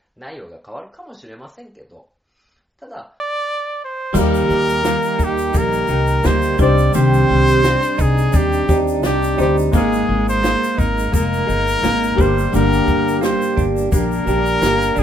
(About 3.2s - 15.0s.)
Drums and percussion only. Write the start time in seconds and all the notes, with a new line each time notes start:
4.15 kick, crash, shaker
4.35 shaker
4.50 snare, shaker
4.69 shaker
4.84 snare, shaker
5.02 shaker
5.04 shaker
5.19 kick, shaker
5.38 shaker
5.54 kick, shaker
5.73 shaker
5.88 shaker
6.07 shaker
6.23 snare, shaker
6.42 shaker
6.58 kick, shaker
6.78 shaker
6.94 shaker
7.13 shaker
7.30 snare
7.48 shaker
7.64 snare, shaker
7.82 shaker
7.84 shaker
7.99 kick, shaker
8.18 shaker
8.33 kick, shaker
8.53 shaker
8.69 kick, shaker
8.88 shaker
9.03 snare, shaker
9.22 shaker
9.38 shaker
9.57 shaker
9.73 kick, shaker
9.93 shaker
10.29 shaker
10.44 snare, shaker
10.64 shaker
10.78 kick, shaker
10.97 shaker
11.14 kick, shaker
11.33 shaker
11.49 shaker
11.67 shaker
11.84 snare, shaker
12.03 shaker
12.18 kick, shaker
12.38 shaker
12.54 shaker
12.73 shaker
12.88 kick, shaker
13.08 shaker
13.22 snare, shaker
13.42 shaker
13.58 kick, shaker
13.76 shaker
13.92 kick, shaker
14.11 shaker
14.27 shaker
14.46 shaker
14.62 snare, shaker
14.81 shaker
14.96 shaker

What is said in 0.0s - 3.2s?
内容が変わるかもしれませんけど、ただ、